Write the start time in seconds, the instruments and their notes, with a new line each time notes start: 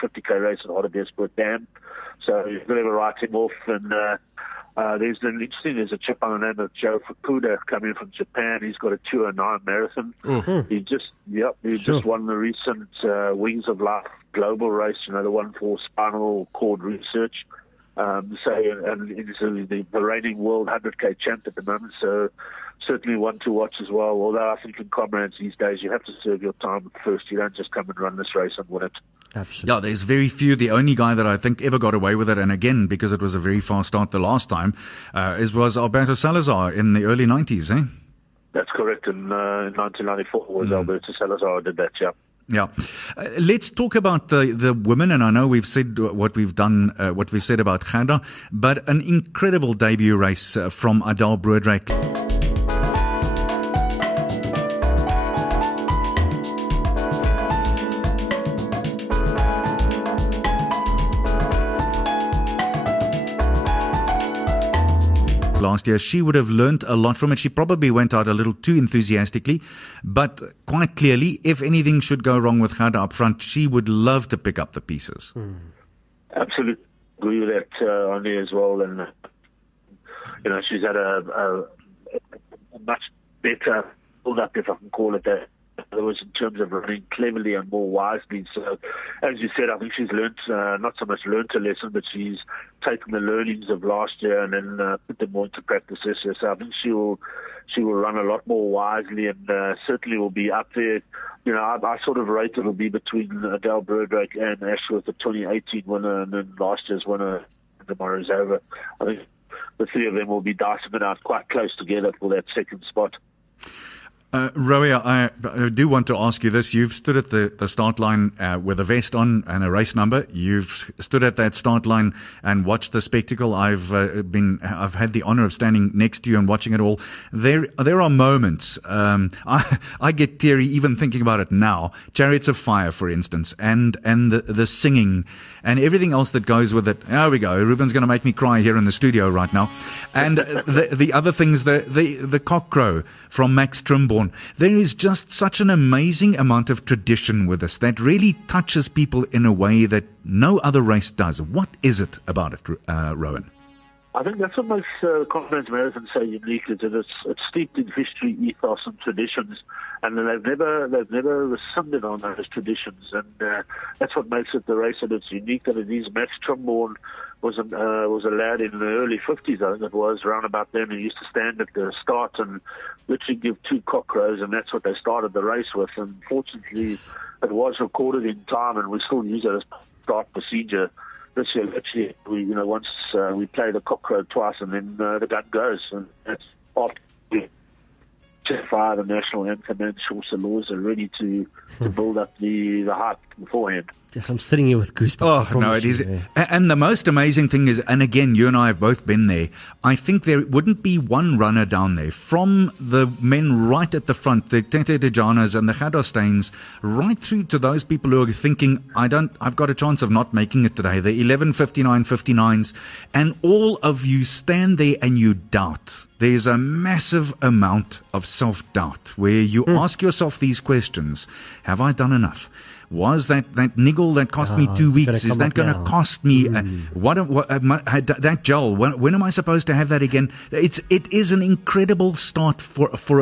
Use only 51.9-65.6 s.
Already playing: tine electric piano A3 C#4 E4 G#4 B4
51.90 grand piano C#5
52.02 closed hi-hat, high conga
52.15 low woodblock, shaker
52.29 sub bass E1, closed hi-hat, shaker
52.42 sub bass E1, closed hi-hat, high conga, shaker
52.56 kick, closed hi-hat
52.68 sub bass E1, tine electric piano A3 C#4 E4 G#4 B4, shaker
52.83 high conga, low woodblock, shaker
52.94 sub bass E1, tine electric piano A3 D4 E4 F#4 B4, grand piano A5, kick, closed hi-hat, shaker
53.22 kick, high conga, low conga, shaker
53.36 sub bass E1, closed hi-hat, shaker
53.49 closed hi-hat, low woodblock, shaker
53.63 closed hi-hat
53.74 grand piano F#5, kick, high conga, shaker
53.90 closed hi-hat, shaker
54.00 grand piano E5, cross-stick, closed hi-hat, shaker
54.17 closed hi-hat, high conga, low woodblock
54.29 low conga, shaker
54.43 closed hi-hat, low conga, shaker
54.53 grand piano D5, closed hi-hat, high conga, shaker
54.70 closed hi-hat
54.82 sub bass B1, tine electric piano A3 D4 E4 F#4 B4, low woodblock, shaker
54.97 high conga, shaker
55.07 sub bass E1, tine electric piano A3 D4 E4 F#4, grand piano F#5, kick, closed hi-hat, shaker
55.11 tine electric piano B4
55.34 grand piano G#5, high conga, low conga, shaker
55.51 sub bass E1, closed hi-hat, low woodblock, shaker
55.61 grand piano A5, closed hi-hat, shaker
55.78 closed hi-hat
55.88 grand piano B5, kick, high conga, shaker
56.04 closed hi-hat, shaker
56.16 sub bass E2, cross-stick, closed hi-hat, low woodblock, shaker
56.31 closed hi-hat, high conga
56.44 shaker
56.58 closed hi-hat, shaker
56.70 sub bass D1, closed hi-hat, high conga, shaker
56.85 kick, closed hi-hat, low woodblock
56.96 tine electric piano A3 D4 E4 F#4 B4, shaker
57.11 high conga, shaker
57.22 sub bass A1, tine electric piano G#3 A3 C#4 E4 B4, kick, closed hi-hat, shaker
57.38 low woodblock
57.50 grand piano A5, kick, high conga, low conga, shaker
57.65 sub bass A1, closed hi-hat, shaker
57.77 closed hi-hat, shaker
57.92 closed hi-hat
58.04 kick, high conga, low woodblock, shaker
58.19 closed hi-hat, shaker
58.31 grand piano C#5, cross-stick, closed hi-hat, shaker
58.45 closed hi-hat, high conga
58.58 low conga, shaker
58.72 closed hi-hat, low conga, low woodblock, shaker
58.84 closed hi-hat, high conga, shaker
58.99 closed hi-hat
59.10 sub bass E1, tine electric piano A3 C#4 E4 G#4 B4, shaker
59.26 high conga, shaker
59.36 sub bass A1, tine electric piano G#3 A3 C#4 E4 B4, grand piano G#5, kick, closed hi-hat, low woodblock, shaker
59.64 grand piano A5, high conga, low conga, shaker
59.79 sub bass A1, closed hi-hat, shaker
59.91 closed hi-hat, shaker
60.06 closed hi-hat, low woodblock
60.18 kick, high conga, shaker
60.32 closed hi-hat, shaker
60.44 sub bass E1, grand piano G#5, cross-stick, closed hi-hat, shaker
60.59 closed hi-hat, high conga
60.71 grand piano B5, low woodblock, shaker
60.86 sub bass E1, closed hi-hat, shaker
60.98 sub bass E1, closed hi-hat, high conga, shaker
61.13 kick, closed hi-hat
61.24 sub bass E1, tine electric piano A3 C#4 E4 G#4 B4, shaker
61.40 high conga, low woodblock, shaker
61.51 sub bass E1, tine electric piano A3 D4 E4 F#4 B4, kick, closed hi-hat, shaker
61.79 grand piano A5, kick, high conga, low conga, shaker
61.94 sub bass E1, closed hi-hat, shaker
62.06 grand piano G#5, closed hi-hat, low woodblock, shaker
62.20 closed hi-hat
62.33 kick, high conga, shaker
62.47 closed hi-hat, shaker
62.59 grand piano F#5, cross-stick, closed hi-hat, shaker
62.74 closed hi-hat, high conga, low woodblock
62.86 grand piano E5, low conga, shaker
63.01 closed hi-hat, low conga, shaker
63.13 closed hi-hat, high conga, shaker
63.27 closed hi-hat
63.39 sub bass B1, tine electric piano A3 D4 E4 F#4 B4, low woodblock, shaker
63.55 high conga, shaker
63.65 sub bass E1, tine electric piano A3 D4 E4 F#4 B4, grand piano G#5, kick, closed hi-hat, shaker
63.81 closed hi-hat
63.93 grand piano A5, kick, high conga, low conga, shaker
64.08 sub bass E1, grand piano F#5, closed hi-hat, low woodblock, shaker
64.20 closed hi-hat, shaker
64.35 closed hi-hat
64.47 grand piano E5, kick, high conga, shaker
64.62 closed hi-hat, shaker
64.73 sub bass E2, grand piano A5, cross-stick, closed hi-hat, low woodblock, shaker
64.89 closed hi-hat, high conga
65.01 shaker
65.15 sub bass A1, closed hi-hat, shaker
65.27 sub bass A1, closed hi-hat, high conga, shaker
65.42 kick, closed hi-hat, low woodblock
65.54 sub bass E2, tine electric piano A3 D4 E4 F#4 A4, shaker